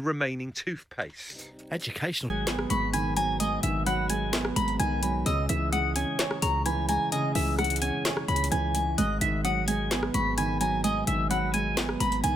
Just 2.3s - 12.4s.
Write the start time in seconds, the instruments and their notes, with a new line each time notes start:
Already playing: 808-style bass G#1, grand piano G#2 D#3 F#3 G#3, clean electric guitar G#5, synth bell D#6
2.47 grand piano B3, snare, clap, closed hi-hat
2.59 cross-stick
2.70 808-style bass G#1, grand piano G#2, clean electric guitar B5, synth bell C#6, closed hi-hat
2.93 grand piano D#3, clean electric guitar G#5, synth bell B5, closed hi-hat
3.17 grand piano F#3, clean electric guitar G#5, synth bell A#5, closed hi-hat
3.40 grand piano G#2, clean electric guitar D#5, synth bell G#5, closed hi-hat
3.63 808-style bass G#1, grand piano D#3, clean electric guitar E5, closed hi-hat
3.86 grand piano F#3, clean electric guitar F#5, synth bell B5, closed hi-hat
4.10 grand piano G#3, clean electric guitar G#5, closed hi-hat
4.33 grand piano B3, snare, clap, closed hi-hat
4.45 cross-stick
4.56 808-style bass G#1, grand piano G#2, synth bell A#5, clean electric guitar B5, closed hi-hat
4.68 closed hi-hat
4.79 808-style bass B1, grand piano D#3, synth bell G#5, clean electric guitar G#5, closed hi-hat
5.03 grand piano F#3, synth bell B5, closed hi-hat
5.26 808-style bass C#2, grand piano C#3, clean electric guitar D#5, synth bell E6, closed hi-hat
5.49 808-style bass C#2, grand piano E3, clean electric guitar E5, closed hi-hat
5.72 grand piano G#3, clean electric guitar F#5, synth bell D#6, closed hi-hat
5.96 grand piano C#4, clean electric guitar G#5, closed hi-hat
6.19 grand piano C#5, snare, clap, closed hi-hat
6.31 cross-stick
6.42 808-style bass C#2, grand piano C#3, clean electric guitar A#5, synth bell C#6, closed hi-hat
6.66 grand piano E3, clean electric guitar G#5, synth bell B5, closed hi-hat
6.89 grand piano G#3, clean electric guitar G#5, synth bell A#5, closed hi-hat
7.12 grand piano C#3, clean electric guitar D#5, synth bell G#5, closed hi-hat
7.35 808-style bass C#2, grand piano E3, clean electric guitar E5, open hi-hat
7.58 grand piano G#3, synth bell F#5, clean electric guitar F#5, cross-stick, closed hi-hat
7.64 closed hi-hat
7.70 closed hi-hat
7.76 closed hi-hat
7.82 grand piano C#4, clean electric guitar G#5, closed hi-hat
8.05 grand piano C#5, snare, clap, closed hi-hat
8.17 cross-stick
8.28 808-style bass C#2, grand piano C#3, clean electric guitar B5, closed hi-hat
8.36 closed hi-hat
8.44 closed hi-hat
8.52 808-style bass C#2, grand piano E3, clean electric guitar G#5, closed hi-hat
8.75 grand piano G#3, synth bell G#5, closed hi-hat
8.98 808-style bass G#1, grand piano G#2, clean electric guitar D#5, synth bell F#6, closed hi-hat
9.21 808-style bass G#1, grand piano D#3, clean electric guitar E5, closed hi-hat
9.44 grand piano F#3, clean electric guitar F#5, synth bell D#6, closed hi-hat
9.68 grand piano G#3, clean electric guitar G#5, closed hi-hat
9.91 grand piano B3, snare, clap, closed hi-hat
10.03 cross-stick
10.14 808-style bass G#1, grand piano G#2, clean electric guitar B5, synth bell C#6, closed hi-hat
10.37 grand piano D#3, clean electric guitar G#5, synth bell B5, closed hi-hat
10.61 grand piano F#3, clean electric guitar G#5, synth bell A#5, closed hi-hat
10.84 grand piano G#2, clean electric guitar D#5, synth bell G#5, closed hi-hat
11.07 808-style bass G#1, grand piano D#3, clean electric guitar E5, closed hi-hat
11.31 grand piano F#3, clean electric guitar F#5, synth bell B5, closed hi-hat
11.54 grand piano G#3, clean electric guitar G#5, closed hi-hat
11.77 grand piano B3, snare, clap, closed hi-hat
11.89 cross-stick
12.00 808-style bass G#1, grand piano G#2, synth bell A#5, clean electric guitar B5, closed hi-hat
12.12 closed hi-hat
12.24 808-style bass B1, grand piano D#3, clean electric guitar G#5, synth bell G#5, closed hi-hat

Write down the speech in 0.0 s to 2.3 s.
remaining toothpaste. Educational